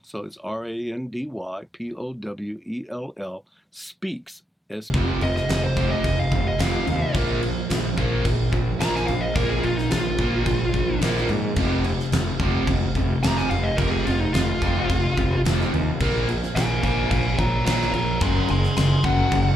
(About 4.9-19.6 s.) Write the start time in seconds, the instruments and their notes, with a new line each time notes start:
4.94 fingered electric bass F1, overdriven electric guitar F2 C3 F3, kick, crash
5.21 fingered electric bass F1, overdriven electric guitar F2 C3, lead electric guitar D#5, crash
5.36 lead electric guitar D#5, snare
5.49 fingered electric bass F1, overdriven electric guitar F2 C3, snare, crash
5.64 lead electric guitar C5
5.77 fingered electric bass F1, overdriven electric guitar F2 C3 F3, kick, crash
5.91 lead electric guitar D#5
6.04 fingered electric bass F1, overdriven electric guitar F2 C3, kick, crash
6.19 lead electric guitar F5
6.32 fingered electric bass F1, overdriven electric guitar F2 C3, kick, crash
6.48 lead electric guitar D#5
6.59 fingered electric bass F1, overdriven electric guitar F2 C3 F3, lead electric guitar F5, snare, crash
6.86 fingered electric bass D#2, overdriven electric guitar F2 C3, crash
7.14 fingered electric bass A#1, overdriven electric guitar A#2 F3 A#3, kick, crash
7.41 overdriven electric guitar A#2 F3, crash
7.69 fingered electric bass A#1, overdriven electric guitar A#2 F3, snare, crash
7.97 fingered electric bass A#1, overdriven electric guitar A#2 F3 A#3, kick, crash
8.24 fingered electric bass A#1, overdriven electric guitar A#2 F3, kick, crash
8.52 fingered electric bass A#1, overdriven electric guitar A#2 F3, kick, crash
8.80 fingered electric bass A#1, overdriven electric guitar A#2 F3 A#3, lead electric guitar A#5, snare, crash
8.94 lead electric guitar G#5, snare
9.07 fingered electric bass A#1, overdriven electric guitar A#2 F3, lead electric guitar F5, crash
9.21 lead electric guitar D#5
9.35 fingered electric bass A#1, overdriven electric guitar A#2 F3 A#3, lead electric guitar A#4, kick, crash
9.50 lead electric guitar G#4
9.63 fingered electric bass A#1, overdriven electric guitar A#2 F3, lead electric guitar F4, crash
9.77 lead electric guitar D#4, snare
9.91 fingered electric bass A#1, overdriven electric guitar A#2 F3, lead electric guitar F4, snare, crash
10.18 fingered electric bass A#1, overdriven electric guitar A#2 F3 A#3, kick, crash
10.46 fingered electric bass A#1, overdriven electric guitar A#2 F3, kick, crash
10.74 fingered electric bass A#1, overdriven electric guitar A#2 F3, kick, crash
11.01 fingered electric bass A#1, overdriven electric guitar A#2 F3 A#3, snare, crash
11.17 snare
11.29 fingered electric bass G#2, overdriven electric guitar A#2 F3, crash
11.56 fingered electric bass F1, overdriven electric guitar F2 C3 F3, kick, crash
11.84 overdriven electric guitar F2 C3, crash
12.00 snare
12.12 fingered electric bass F1, overdriven electric guitar F2 C3, snare, crash
12.40 fingered electric bass F1, overdriven electric guitar F2 C3 F3, kick, crash
12.67 fingered electric bass F1, overdriven electric guitar F2 C3, kick, crash
12.95 fingered electric bass F1, overdriven electric guitar F2 C3, kick, crash
13.23 fingered electric bass F1, overdriven electric guitar F2 C3 F3, lead electric guitar A#5, snare, crash
13.37 lead electric guitar G#5, snare
13.50 fingered electric bass F1, overdriven electric guitar F2 C3, lead electric guitar F5, crash
13.63 lead electric guitar D#5
13.77 fingered electric bass F1, overdriven electric guitar F2 C3 F3, lead electric guitar A#4, kick, crash
13.91 lead electric guitar G#4
14.05 fingered electric bass F1, overdriven electric guitar F2 C3, lead electric guitar F4, crash
14.20 lead electric guitar D#4
14.33 fingered electric bass F1, overdriven electric guitar F2 C3, lead electric guitar F4, snare, crash
14.61 fingered electric bass F1, overdriven electric guitar F2 C3 F3, kick, crash
14.89 fingered electric bass F1, overdriven electric guitar F2 C3, kick, crash
15.17 fingered electric bass F1, overdriven electric guitar F2 C3, kick, crash
15.45 fingered electric bass F1, overdriven electric guitar F2 C3 F3, snare, crash
15.61 snare
15.73 fingered electric bass D#2, overdriven electric guitar F2 C3, crash
16.01 fingered electric bass A#1, overdriven electric guitar A#2 F3 A#3, kick, crash
16.28 overdriven electric guitar A#2 F3, crash
16.43 snare
16.55 fingered electric bass A#1, overdriven electric guitar A#2 F3, lead electric guitar F5 G#5, snare, crash
16.83 fingered electric bass A#1, overdriven electric guitar A#2 F3 A#3, lead electric guitar F5 G#5, kick, crash
17.11 fingered electric bass A#1, overdriven electric guitar A#2 F3, lead electric guitar F5 G#5, kick, crash
17.38 fingered electric bass A#1, overdriven electric guitar A#2 F3, lead electric guitar C#5 A#5, kick, crash
17.65 fingered electric bass A#1, overdriven electric guitar A#2 F3 A#3, lead electric guitar C#5 A#5, snare, crash
17.81 snare
17.93 fingered electric bass A#1, overdriven electric guitar A#2 F3, lead electric guitar C#5 A#5, crash
18.21 fingered electric bass F#1, overdriven electric guitar F#2 C#3 F#3, lead electric guitar G#5 C6, kick, crash
18.48 fingered electric bass F#1, overdriven electric guitar F#2 C#3, lead electric guitar G#5 C6, crash
18.64 snare
18.77 fingered electric bass F#1, overdriven electric guitar F#2 C#3, lead electric guitar G#5 C6, snare, crash
19.03 fingered electric bass F#1, overdriven electric guitar F#2 C#3 F#3, lead electric guitar F#5, kick, crash
19.32 fingered electric bass F#1, overdriven electric guitar F#2 C#3, kick, crash